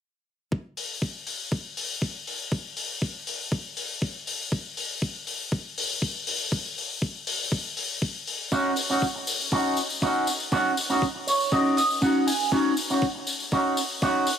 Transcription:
0.52 kick
0.77 open hi-hat
1.02 kick
1.27 open hi-hat
1.52 kick
1.77 open hi-hat
2.02 kick
2.27 open hi-hat
2.52 kick
2.77 open hi-hat
3.02 kick
3.27 open hi-hat
3.52 kick
3.77 open hi-hat
4.02 kick
4.27 open hi-hat
4.52 kick
4.77 open hi-hat
5.02 kick
5.27 open hi-hat
5.52 kick
5.78 open hi-hat
6.02 kick
6.27 open hi-hat
6.52 kick
6.78 open hi-hat
7.02 kick
7.27 open hi-hat
7.52 kick
7.77 open hi-hat
8.02 kick
8.27 open hi-hat
8.52 C#4 D#4 F#4, kick, tambourine
8.76 open hi-hat, tambourine
8.90 C#4 D#4 F#4, tambourine
9.02 kick, tambourine
9.15 muted clean electric guitar stroke
9.27 open hi-hat, tambourine
9.41 tambourine
9.52 C#4 D#4 F#4, kick, tambourine
9.77 open hi-hat, tambourine
9.90 tambourine
10.02 C#4 D#4 F#4, kick, tambourine
10.27 open hi-hat, tambourine
10.40 tambourine
10.52 C#4 D#4 F#4, kick, tambourine
10.77 open hi-hat, tambourine
10.89 C#4 D#4 F#4, tambourine
11.02 kick, tambourine
11.15 muted clean electric guitar stroke
11.27 C#5, open hi-hat, tambourine
11.40 tambourine
11.52 C#4 D#4 F#4 D#5, kick, tambourine
11.77 D#5, open hi-hat, tambourine
11.90 tambourine
12.01 C#4 D#4 F#4 F#5, kick, tambourine
12.27 G#5, open hi-hat, tambourine
12.40 tambourine
12.52 C#4 D#4 F#4, kick, tambourine
12.77 open hi-hat, tambourine
12.90 C#4 D#4 F#4, tambourine
13.02 kick, tambourine
13.15 muted clean electric guitar stroke
13.27 open hi-hat, tambourine
13.40 tambourine
13.51 C#4 D#4 F#4, kick, tambourine
13.77 open hi-hat, tambourine
13.90 tambourine
14.02 C#4 D#4 F#4, kick, tambourine
14.27 open hi-hat, tambourine

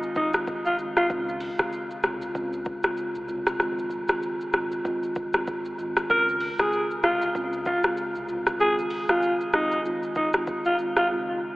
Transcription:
Already playing: D#3 G#3 C4 F4
0.03 shaker
0.15 D#1 D#4, kick, shaker
0.33 D#3 G#3 C4 F4, cross-stick, shaker
0.47 kick, shaker
0.65 F1 F4, shaker
0.79 D#3 G#3 C4 F4, shaker
0.97 G#1 F4, cross-stick, shaker
1.10 C#2 C#3 G#3 C4 F4, kick, shaker
1.29 shaker
1.40 open hi-hat, shaker
1.58 C#3 G#3 C4 F4, kick, cross-stick, shaker
1.73 shaker
1.91 shaker
2.03 C2 C#3 G#3 C4 F4, cross-stick, shaker
2.22 shaker
2.35 C#2 C#3 G#3 C4 F4, kick, shaker
2.53 shaker
2.65 kick, shaker
2.83 C#3 G#3 C4 F4, cross-stick, shaker
2.97 shaker
3.15 C2, shaker
3.28 C#3 G#3 C4 F4, shaker
3.47 C2, cross-stick, shaker
3.60 F1 D#3 G#3 C4 F4, cross-stick, shaker
3.79 shaker
3.90 shaker
4.08 D#3 G#3 C4 F4, cross-stick, shaker
4.23 shaker
4.41 shaker
4.53 G#1 D#3 G#3 C4 F4, cross-stick, shaker
4.72 shaker
4.85 D#1 D#3 G#3 C4 F4, kick, shaker
5.03 shaker
5.15 F1, kick, shaker
5.33 F1 D#3 G#3 C4 F4, cross-stick, shaker
5.47 G#1, kick, shaker
5.65 shaker
5.78 G#1 D#3 G#3 C4 F4, shaker
5.97 cross-stick, shaker
6.09 C#2 C#3 G#3 C4 F4 A#4, kick, shaker
6.29 shaker
6.40 open hi-hat, shaker
6.59 C#3 G#3 C4 F4 G#4, kick, cross-stick, shaker
6.73 shaker
6.91 shaker
7.03 C2 C#3 G#3 C4 F4, cross-stick, shaker
7.22 shaker
7.35 C#2 C#3 G#3 C4 F4, kick, shaker
7.53 shaker
7.65 F4, kick, shaker
7.83 C#3 G#3 C4 F4, cross-stick, shaker
7.97 shaker
8.15 C2, shaker
8.28 C#3 G#3 C4 F4, shaker
8.47 C2, cross-stick, shaker
8.59 D#3 G#3 C4 F4 G#4, shaker
8.79 shaker
8.90 open hi-hat, shaker
9.08 D#3 G#3 C4 F4, cross-stick, shaker
9.22 shaker
9.41 shaker
9.53 D#3 G#3 C4 D#4 F4, cross-stick, shaker
9.72 shaker
9.84 D#3 G#3 C4 F4, shaker
10.03 shaker
10.15 D#4, kick, shaker
10.33 D#3 G#3 C4 F4, cross-stick, shaker
10.47 kick, shaker
10.65 F4, shaker
10.78 D#3 G#3 C4 F4, shaker
10.97 F4, cross-stick, shaker
11.10 C#3 G#3 C4 F4

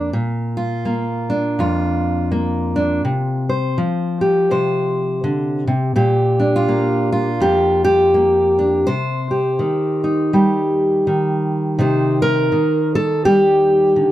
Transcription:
Already playing: F2 D5
0.13 A#2
0.57 F4
0.85 A#3
1.30 D4
1.59 F2 F4
2.32 A#3
2.76 D4
3.05 C3
3.49 C5
3.78 F3
4.21 G4
4.51 C3 C5
5.24 D3
5.67 C3
5.96 A#2 G4
6.40 D4
6.56 F4
6.69 A#3
7.12 F4
7.40 F2 G4
7.84 G4
8.14 A#3
8.59 D4
8.87 C3 C5
9.31 G4
9.59 D#3
10.04 D#4
10.33 G3 G4
11.07 D#3
11.79 C3 D#4 G4 C5
12.22 A#4
12.52 D#3
12.95 A4
13.25 G3 G4
13.96 D3

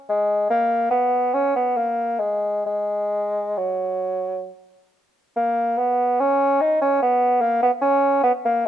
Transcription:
0.09 G#3
0.50 A#3
0.91 B3
1.34 C#4
1.56 B3
1.77 A#3
2.20 G#3
2.66 G#3
3.58 F#3
5.36 A#3
5.78 B3
6.20 C#4
6.61 D#4
6.81 C#4
7.02 B3
7.41 A#3
7.63 B3
7.82 C#4
8.23 B3
8.45 A#3

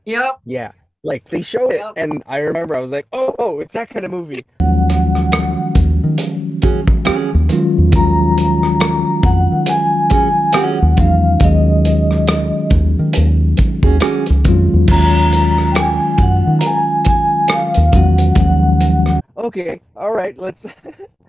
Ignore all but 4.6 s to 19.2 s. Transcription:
Already playing: D#2 D#3 F3 F#3 G#3 C#4 F#4 F#5
4.90 cross-stick, closed hi-hat
5.15 cross-stick
5.32 cross-stick, closed hi-hat
5.75 D#2, kick, closed hi-hat
6.04 D#3
6.18 closed hi-hat
6.62 C#4 F#4 G#4, kick, closed hi-hat
6.87 kick
7.05 C#4 F#4 G#4, muted fingered electric bass stroke, cross-stick, closed hi-hat
7.34 D#2
7.49 D#3 F#3 G#3 C#4 F4, closed hi-hat
7.78 E2
7.92 D#2 D#3 F3 G#3 C#4 A#5, kick, closed hi-hat
7.97 F#3 F4
8.38 closed hi-hat
8.63 cross-stick
8.80 cross-stick, closed hi-hat
9.23 F2 F#5, kick, closed hi-hat
9.52 D#3
9.66 G#5, closed hi-hat
10.10 C#4 F#4 G#4 G#5, kick, closed hi-hat
10.53 C#4 F#4 G#4 F#5, cross-stick, closed hi-hat
10.82 D#2
10.97 E2 D#3 F#3 G#3 C#4 D#4 F5, kick, closed hi-hat
11.40 D#2 D#3 F#3 G#3 C#4 D#5, kick, closed hi-hat
11.44 G#4
11.85 closed hi-hat
12.11 cross-stick
12.27 cross-stick, closed hi-hat
12.70 D#2, kick, closed hi-hat
12.99 D#3
13.13 D#2, closed hi-hat
13.57 muted fingered electric bass stroke, kick, closed hi-hat
13.83 D#2 C#4 F#4 G#4, kick
14.00 C#4 F#4 G#4, cross-stick, closed hi-hat
14.26 C#2, closed hi-hat
14.44 F2 D#3 F#3 G#3 C#4 F4, kick, closed hi-hat
14.73 E2
14.88 D#2 D#3 F3 G#3 C#4 A#5, kick, crash
14.92 F#3 F4
15.33 closed hi-hat
15.58 cross-stick
15.72 G5, closed hi-hat
15.76 G#5, cross-stick
16.18 F#2, kick, closed hi-hat
16.23 F#5
16.47 D#3
16.59 A#5, closed hi-hat
16.66 G#5
17.05 kick, closed hi-hat
17.10 G#5
17.48 cross-stick, closed hi-hat
17.54 F5
17.74 D#2, closed hi-hat
17.92 E2 D#3 F#3 G#3 C#4 F#4, kick, closed hi-hat
17.96 F#5
18.18 closed hi-hat
18.35 D#2 D#3 F#3 G#3 C#4, kick, closed hi-hat
18.39 F3 F#5
18.81 closed hi-hat
19.06 cross-stick

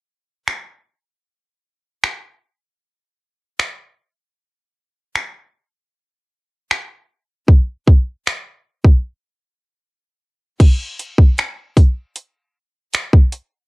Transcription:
0.48 finger snap
2.04 finger snap
3.59 finger snap
5.15 finger snap
6.71 finger snap
7.48 kick
7.88 kick
8.27 finger snap
8.85 kick
10.60 kick, closed hi-hat, crash
10.99 closed hi-hat
11.18 kick
11.38 finger snap, closed hi-hat
11.77 kick, closed hi-hat
12.16 closed hi-hat
12.93 finger snap, closed hi-hat
13.13 kick
13.32 closed hi-hat

